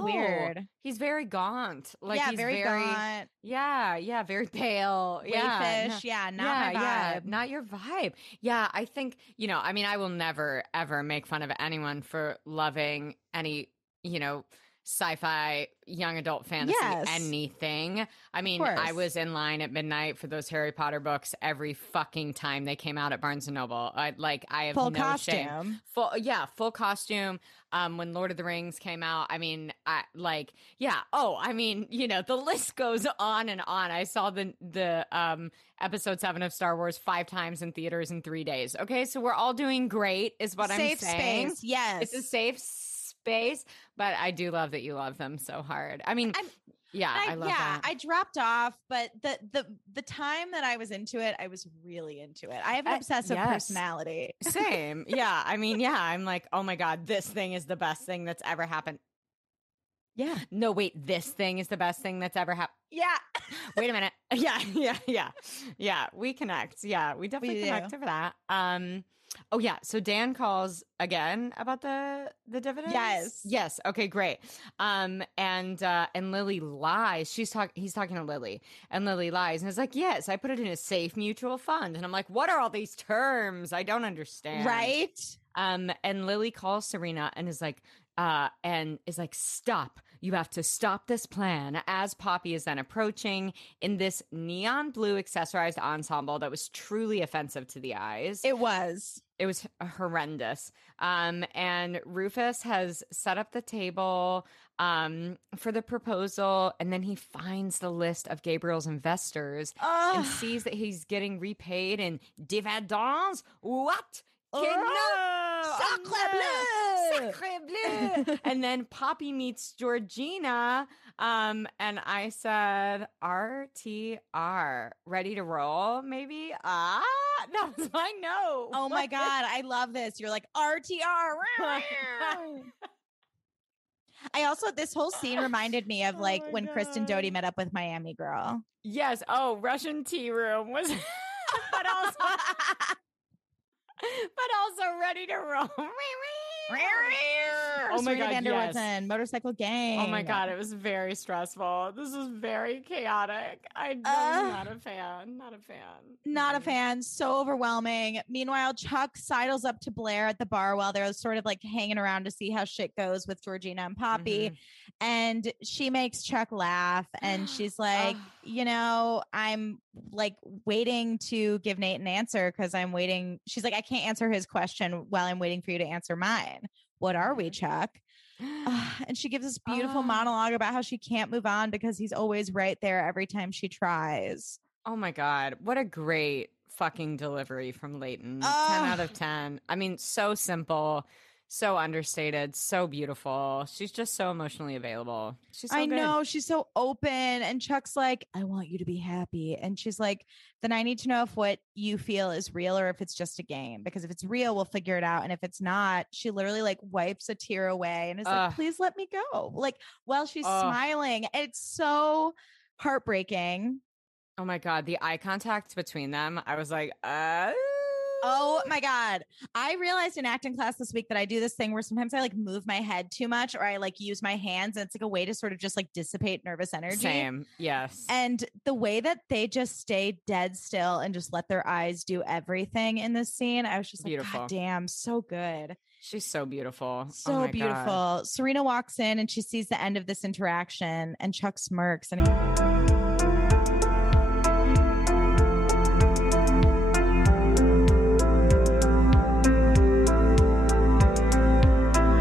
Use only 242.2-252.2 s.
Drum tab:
HH |x-x-x-x-xxx---x-|x-x-x-xxxxxx--x-|x-x-x-x-xxx---x-|x-x-x-x-xxx---x-|
BD |o---o---o---o---|o---o---o---o---|o---o---o---o---|o---o---o---o---|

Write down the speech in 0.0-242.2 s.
weird. He's very gaunt. Like yeah, he's very, gaunt, Yeah, yeah, very pale. Yeah, wayfish. Yeah, not my yeah, not your vibe. Yeah, I think, you know, I mean, I will never ever make fun of anyone for loving any, you know, sci-fi young adult fantasy Yes. anything. I mean. I was in line at midnight for those Harry Potter books every fucking time they came out at Barnes and Noble. I like I have Full no shame. costume. Full yeah, full costume. Um when Lord of the Rings came out, I mean, I like yeah, oh, I mean, you know, the list goes on and on. I saw the the um episode 7 of Star Wars 5 times in theaters in 3 days. Okay, so we're all doing great is what Safe I'm saying. space. Yes. It's a safe space, but I do love that you love them so hard. I mean, I'm- yeah, I, I, love yeah, that. I dropped off, but the the the time that I was into it, I was really into it. I have an Uh, obsessive yes. personality. Same. Yeah. I mean, yeah, I'm like, oh my God, this thing is the best thing that's ever happened. Yeah. No, wait, this thing is the best thing that's ever happened. Yeah. Wait a minute. Yeah, yeah, yeah. Yeah, we connect. Yeah, we definitely We connect over that. Um oh yeah, so Dan calls again about the the dividends? Yes. Yes. Okay, great. Um and uh and Lily lies. She's talking he's talking to Lily and Lily lies and is like, "Yes, I put it in a safe mutual fund." And I'm like, "What are all these terms? I don't understand." Right. Um, and Lily calls Serena and is like, uh, and is like, stop. You have to stop this plan as Poppy is then approaching in this neon blue accessorized ensemble that was truly offensive to the eyes. It was. It was horrendous. Um, and Rufus has set up the table um, for the proposal, and then he finds the list of Gabriel's investors and sees that he's getting repaid in dividends. What? Oh, no! Sacre Oh, no! Sacre bleu! and then Poppy meets Georgina. Um, and I said, RTR, ready to roll, maybe? Ah, that was my no. Oh my god, I love this. You're like RTR. I also this whole scene reminded me of Oh like my when Kristen God. Doute met up with Miami Girl. Yes. Oh, Russian tea room was, but also, but also ready to roll. oh my God, Van yes. Motorcycle gang. Oh my god, it was very stressful. This was very chaotic. I, I'm Uh. not a fan. Not a fan. Not a fan. So overwhelming. Meanwhile, Chuck sidles up to Blair at the bar while they're sort of like hanging around to see how shit goes with Georgina and Poppy. Mhm. And she makes Chuck laugh and she's like, Ugh. you know, I'm like waiting to give Nate an answer because I'm waiting. She's like, I can't answer his question while I'm waiting for you to answer mine. What are we, Chuck? Ugh, and she gives this beautiful Ah. monologue about how she can't move on because he's always right there every time she tries. Oh my god, what a great fucking delivery from Leighton. Ugh. 10 out of 10. I mean, so simple, so understated, so beautiful. She's just so emotionally available. She's so I good. know she's so open, and Chuck's like, "I want you to be happy," and she's like, "Then I need to know if what you feel is real or if it's just a game. Because if it's real, we'll figure it out, and if it's not, she literally like wipes a tear away and is like, "Please let me go." Like while she's Ugh. smiling, it's so heartbreaking. Oh my god, the eye contact between them. I was like, uh Oh my God. I realized in acting class this week that I do this thing where sometimes I like move my head too much or I like use my hands and it's like a way to sort of just like dissipate nervous energy. Same. Yes. And the way that they just stay dead still and just let their eyes do everything in this scene, I was just like, Beautiful. God damn, so good. She's so beautiful. Oh So God. beautiful. Serena walks in and she sees the end of this interaction and Chuck smirks and